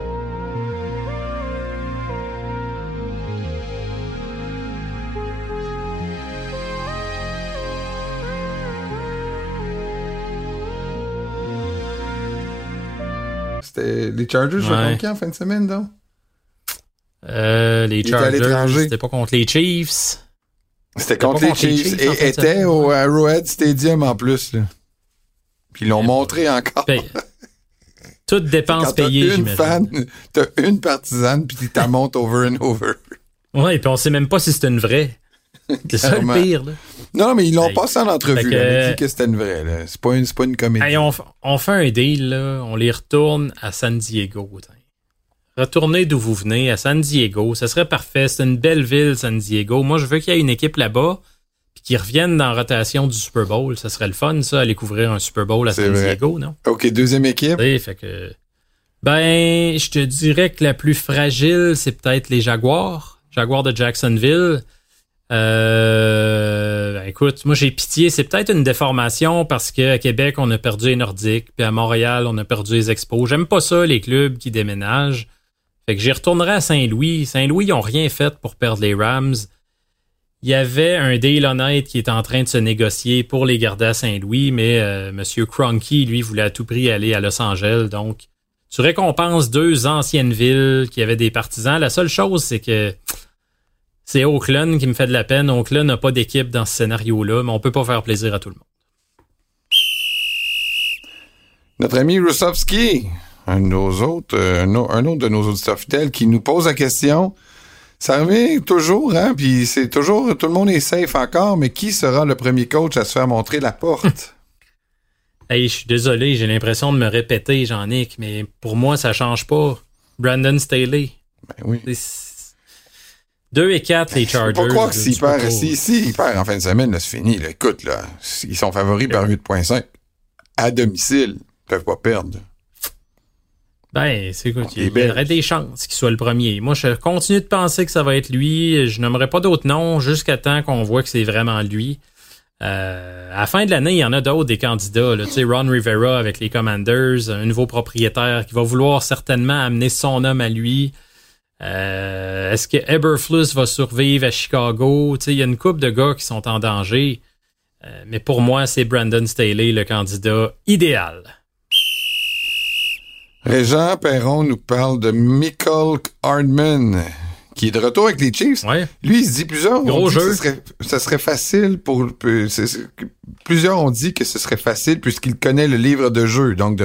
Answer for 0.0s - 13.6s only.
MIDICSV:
0, 0, Header, 1, 4, 480
1, 0, Start_track
1, 0, Key_signature, -4, "minor"
1, 0, Tempo, 681818
1, 26, Time_signature, 4, 2, 24, 8
1, 9582, End_track
2, 0, Start_track
2, 0, Title_t, "Analog synth lead"
2, 0, Program_c, 0, 81
2, 0, Note_on_c, 0, 70, 113
2, 749, Note_on_c, 0, 74, 101
2, 760, Note_off_c, 0, 70, 0
2, 989, Note_on_c, 0, 72, 107
2, 1000, Note_off_c, 0, 74, 0
2, 1470, Note_on_c, 0, 70, 95
2, 1481, Note_off_c, 0, 72, 0
2, 1708, Note_off_c, 0, 70, 0
2, 1712, Note_on_c, 0, 70, 88
2, 2161, Note_off_c, 0, 70, 0
2, 3626, Note_on_c, 0, 68, 106
2, 3724, Note_off_c, 0, 68, 0
2, 3864, Note_on_c, 0, 68, 120
2, 4317, Note_off_c, 0, 68, 0
2, 4590, Note_on_c, 0, 72, 103
2, 4832, Note_on_c, 0, 75, 121
2, 4842, Note_off_c, 0, 72, 0
2, 5310, Note_on_c, 0, 72, 110
2, 5320, Note_off_c, 0, 75, 0
2, 5784, Note_off_c, 0, 72, 0
2, 5788, Note_on_c, 0, 72, 112
2, 6126, Note_off_c, 0, 72, 0
2, 6126, Note_on_c, 0, 70, 112
2, 6239, Note_off_c, 0, 70, 0
2, 6267, Note_on_c, 0, 70, 106
2, 6749, Note_on_c, 0, 68, 106
2, 6760, Note_off_c, 0, 70, 0
2, 7463, Note_off_c, 0, 68, 0
2, 7467, Note_on_c, 0, 70, 110
2, 8398, Note_off_c, 0, 70, 0
2, 8429, Note_on_c, 0, 70, 90
2, 8879, Note_off_c, 0, 70, 0
2, 9146, Note_on_c, 0, 74, 120
2, 9582, Note_off_c, 0, 74, 0
2, 9582, End_track
3, 0, Start_track
3, 0, Title_t, "Analog synth pad"
3, 0, Program_c, 1, 89
3, 0, Note_on_c, 1, 60, 76
3, 28, Note_on_c, 1, 58, 84
3, 29, Note_on_c, 1, 65, 94
3, 1928, Note_off_c, 1, 58, 0
3, 1928, Note_off_c, 1, 65, 0
3, 1946, Note_on_c, 1, 58, 83
3, 1947, Note_on_c, 1, 68, 94
3, 3847, Note_off_c, 1, 58, 0
3, 3866, Note_on_c, 1, 53, 83
3, 3866, Note_on_c, 1, 63, 76
3, 3867, Note_on_c, 1, 79, 77
3, 7677, Note_off_c, 1, 60, 0
3, 7678, Note_off_c, 1, 53, 0
3, 7678, Note_off_c, 1, 63, 0
3, 7678, Note_off_c, 1, 68, 0
3, 7678, Note_off_c, 1, 79, 0
3, 7706, Note_on_c, 1, 60, 75
3, 7707, Note_on_c, 1, 65, 91
3, 7708, Note_on_c, 1, 58, 83
3, 9582, Note_off_c, 1, 58, 0
3, 9582, Note_off_c, 1, 60, 0
3, 9582, Note_off_c, 1, 65, 0
3, 9582, End_track
4, 0, Start_track
4, 0, Title_t, "Detuned saw bass"
4, 0, Program_c, 2, 39
4, 27, Note_on_c, 2, 34, 102
4, 130, Note_off_c, 2, 34, 0
4, 146, Note_on_c, 2, 34, 76
4, 250, Note_off_c, 2, 34, 0
4, 267, Note_on_c, 2, 34, 97
4, 370, Note_off_c, 2, 34, 0
4, 388, Note_on_c, 2, 46, 84
4, 491, Note_off_c, 2, 46, 0
4, 506, Note_on_c, 2, 41, 102
4, 610, Note_off_c, 2, 41, 0
4, 626, Note_on_c, 2, 34, 76
4, 730, Note_off_c, 2, 34, 0
4, 746, Note_on_c, 2, 34, 95
4, 849, Note_off_c, 2, 34, 0
4, 866, Note_on_c, 2, 34, 87
4, 970, Note_off_c, 2, 34, 0
4, 985, Note_on_c, 2, 34, 101
4, 1089, Note_off_c, 2, 34, 0
4, 1105, Note_on_c, 2, 34, 76
4, 1209, Note_off_c, 2, 34, 0
4, 1224, Note_on_c, 2, 34, 95
4, 1329, Note_off_c, 2, 34, 0
4, 1345, Note_on_c, 2, 34, 84
4, 1449, Note_off_c, 2, 34, 0
4, 1463, Note_on_c, 2, 34, 100
4, 1568, Note_off_c, 2, 34, 0
4, 1585, Note_on_c, 2, 34, 79
4, 1689, Note_off_c, 2, 34, 0
4, 1705, Note_on_c, 2, 34, 95
4, 1809, Note_off_c, 2, 34, 0
4, 1825, Note_on_c, 2, 34, 82
4, 1929, Note_off_c, 2, 34, 0
4, 1945, Note_on_c, 2, 32, 102
4, 2049, Note_off_c, 2, 32, 0
4, 2066, Note_on_c, 2, 32, 79
4, 2170, Note_off_c, 2, 32, 0
4, 2186, Note_on_c, 2, 32, 97
4, 2289, Note_off_c, 2, 32, 0
4, 2306, Note_on_c, 2, 44, 83
4, 2410, Note_off_c, 2, 44, 0
4, 2426, Note_on_c, 2, 39, 102
4, 2529, Note_off_c, 2, 39, 0
4, 2545, Note_on_c, 2, 32, 77
4, 2649, Note_off_c, 2, 32, 0
4, 2665, Note_on_c, 2, 32, 96
4, 2769, Note_off_c, 2, 32, 0
4, 2786, Note_on_c, 2, 32, 85
4, 2889, Note_off_c, 2, 32, 0
4, 2906, Note_on_c, 2, 27, 103
4, 3009, Note_off_c, 2, 27, 0
4, 3027, Note_on_c, 2, 32, 77
4, 3130, Note_off_c, 2, 32, 0
4, 3147, Note_on_c, 2, 32, 93
4, 3250, Note_off_c, 2, 32, 0
4, 3266, Note_on_c, 2, 32, 82
4, 3370, Note_off_c, 2, 32, 0
4, 3386, Note_on_c, 2, 32, 102
4, 3490, Note_off_c, 2, 32, 0
4, 3506, Note_on_c, 2, 32, 80
4, 3610, Note_off_c, 2, 32, 0
4, 3626, Note_on_c, 2, 32, 97
4, 3730, Note_off_c, 2, 32, 0
4, 3746, Note_on_c, 2, 32, 80
4, 3850, Note_off_c, 2, 32, 0
4, 3867, Note_on_c, 2, 29, 104
4, 3970, Note_off_c, 2, 29, 0
4, 3987, Note_on_c, 2, 29, 79
4, 4090, Note_off_c, 2, 29, 0
4, 4108, Note_on_c, 2, 29, 96
4, 4211, Note_off_c, 2, 29, 0
4, 4227, Note_on_c, 2, 41, 84
4, 4330, Note_off_c, 2, 41, 0
4, 4348, Note_on_c, 2, 36, 103
4, 4450, Note_off_c, 2, 36, 0
4, 4467, Note_on_c, 2, 29, 78
4, 4570, Note_off_c, 2, 29, 0
4, 4587, Note_on_c, 2, 29, 93
4, 4690, Note_off_c, 2, 29, 0
4, 4707, Note_on_c, 2, 29, 86
4, 4810, Note_off_c, 2, 29, 0
4, 4828, Note_on_c, 2, 29, 104
4, 4931, Note_off_c, 2, 29, 0
4, 4947, Note_on_c, 2, 29, 77
4, 5050, Note_off_c, 2, 29, 0
4, 5067, Note_on_c, 2, 29, 98
4, 5170, Note_off_c, 2, 29, 0
4, 5188, Note_on_c, 2, 29, 84
4, 5290, Note_off_c, 2, 29, 0
4, 5307, Note_on_c, 2, 29, 105
4, 5410, Note_off_c, 2, 29, 0
4, 5428, Note_on_c, 2, 29, 78
4, 5530, Note_off_c, 2, 29, 0
4, 5547, Note_on_c, 2, 29, 96
4, 5650, Note_off_c, 2, 29, 0
4, 5668, Note_on_c, 2, 29, 83
4, 5771, Note_off_c, 2, 29, 0
4, 5788, Note_on_c, 2, 29, 102
4, 5891, Note_off_c, 2, 29, 0
4, 5906, Note_on_c, 2, 29, 78
4, 6010, Note_off_c, 2, 29, 0
4, 6026, Note_on_c, 2, 29, 98
4, 6130, Note_off_c, 2, 29, 0
4, 6147, Note_on_c, 2, 41, 83
4, 6250, Note_off_c, 2, 41, 0
4, 6267, Note_on_c, 2, 36, 102
4, 6370, Note_off_c, 2, 36, 0
4, 6386, Note_on_c, 2, 29, 79
4, 6490, Note_off_c, 2, 29, 0
4, 6506, Note_on_c, 2, 29, 96
4, 6609, Note_off_c, 2, 29, 0
4, 6625, Note_on_c, 2, 29, 86
4, 6729, Note_off_c, 2, 29, 0
4, 6745, Note_on_c, 2, 29, 102
4, 6849, Note_off_c, 2, 29, 0
4, 6866, Note_on_c, 2, 29, 77
4, 6970, Note_off_c, 2, 29, 0
4, 6986, Note_on_c, 2, 29, 95
4, 7090, Note_off_c, 2, 29, 0
4, 7106, Note_on_c, 2, 29, 85
4, 7210, Note_off_c, 2, 29, 0
4, 7226, Note_on_c, 2, 29, 104
4, 7330, Note_off_c, 2, 29, 0
4, 7347, Note_on_c, 2, 29, 79
4, 7450, Note_off_c, 2, 29, 0
4, 7466, Note_on_c, 2, 29, 97
4, 7570, Note_off_c, 2, 29, 0
4, 7586, Note_on_c, 2, 29, 82
4, 7690, Note_off_c, 2, 29, 0
4, 7707, Note_on_c, 2, 34, 102
4, 7810, Note_off_c, 2, 34, 0
4, 7827, Note_on_c, 2, 34, 78
4, 7930, Note_off_c, 2, 34, 0
4, 7947, Note_on_c, 2, 34, 100
4, 8050, Note_off_c, 2, 34, 0
4, 8067, Note_on_c, 2, 46, 84
4, 8170, Note_off_c, 2, 46, 0
4, 8189, Note_on_c, 2, 41, 105
4, 8291, Note_off_c, 2, 41, 0
4, 8308, Note_on_c, 2, 34, 79
4, 8410, Note_off_c, 2, 34, 0
4, 8427, Note_on_c, 2, 34, 94
4, 8530, Note_off_c, 2, 34, 0
4, 8548, Note_on_c, 2, 34, 83
4, 8650, Note_off_c, 2, 34, 0
4, 8667, Note_on_c, 2, 34, 101
4, 8770, Note_off_c, 2, 34, 0
4, 8786, Note_on_c, 2, 34, 76
4, 8890, Note_off_c, 2, 34, 0
4, 8905, Note_on_c, 2, 34, 96
4, 9009, Note_off_c, 2, 34, 0
4, 9025, Note_on_c, 2, 34, 82
4, 9129, Note_off_c, 2, 34, 0
4, 9145, Note_on_c, 2, 34, 104
4, 9249, Note_off_c, 2, 34, 0
4, 9266, Note_on_c, 2, 34, 79
4, 9369, Note_off_c, 2, 34, 0
4, 9386, Note_on_c, 2, 34, 97
4, 9490, Note_off_c, 2, 34, 0
4, 9505, Note_on_c, 2, 34, 84
4, 9582, Note_off_c, 2, 34, 0
4, 9582, End_track
0, 0, End_of_file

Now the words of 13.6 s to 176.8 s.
C'était les Chargers ouais. jouaient en fin de semaine, donc? Euh, les Chargers, c'était pas contre les Chiefs. C'était contre, les Chiefs. et était au Arrowhead Stadium en plus. Là. Puis ils l'ont montré encore. Toutes dépenses payées, une fan, t'as une partisane, puis tu t'as montes over and over. Ouais, et puis on sait même pas si c'est une vraie. C'est ça le pire, là. Non, mais ils l'ont passé en entrevue. Ils ont dit que c'était une vraie. C'est pas une, pas une comédie. on, on, fait un deal, là. On les retourne à San Diego. Retournez d'où vous venez, à San Diego. Ça serait parfait. C'est une belle ville, San Diego. Moi, je veux qu'il y ait une équipe là-bas puis qu'ils reviennent dans la rotation du Super Bowl. Ça serait le fun, ça, aller couvrir un Super Bowl à San Diego, non? OK, deuxième équipe. Oui, fait que. Ben, je te dirais que la plus fragile, c'est peut-être les Jaguars. Jaguars de Jacksonville. Euh, ben, écoute, moi j'ai pitié. C'est peut-être une déformation parce qu'à Québec, on a perdu les Nordiques, puis à Montréal, on a perdu les Expos. J'aime pas ça, les clubs qui déménagent. Fait que j'y retournerai à Saint-Louis. Saint-Louis, ils ont rien fait pour perdre les Rams. Il y avait un deal honnête qui est en train de se négocier pour les garder à Saint-Louis, mais euh, M. Cronky, lui, voulait à tout prix aller à Los Angeles. Donc, tu récompenses deux anciennes villes qui avaient des partisans. La seule chose, c'est que c'est Oakland qui me fait de la peine. Oakland n'a pas d'équipe dans ce scénario-là, mais on peut pas faire plaisir à tout le monde. Notre ami Rusovski, un de nos autres, euh, un, autre de nos auditeurs fidèles, qui nous pose la question. Ça revient toujours, hein, puis c'est toujours, tout le monde est safe encore, mais qui sera le premier coach à se faire montrer la porte? hey, je suis désolé, j'ai l'impression de me répéter, Jean-Nic, mais pour moi, ça change pas. Brandon Staley. Ben oui. 2 et 4, les Chargers. Pourquoi s'il perd, si, si, il perd en fin de semaine, c'est fini. Là. Écoute, là, ils sont favoris par 8.5 à domicile. Ils peuvent pas perdre. Ben, c'est écoute, il y aurait des chances qu'il soit le premier. Moi, je continue de penser que ça va être lui. Je n'aimerais pas d'autres noms jusqu'à temps qu'on voit que c'est vraiment lui. Euh, à la fin de l'année, il y en a d'autres des candidats. Tu sais, Ron Rivera avec les Commanders, un nouveau propriétaire qui va vouloir certainement amener son homme à lui. Euh, est-ce que Eberflus va survivre à Chicago? Il y a une couple de gars qui sont en danger. Euh, mais pour moi, c'est Brandon Staley, le candidat idéal. Régent Perron nous parle de Michael Hardman, qui est de retour avec les Chiefs. Lui, il se dit plusieurs. Gros jeu. ça serait, facile pour. plusieurs ont dit que ce serait facile puisqu'il connaît le livre de jeu, donc de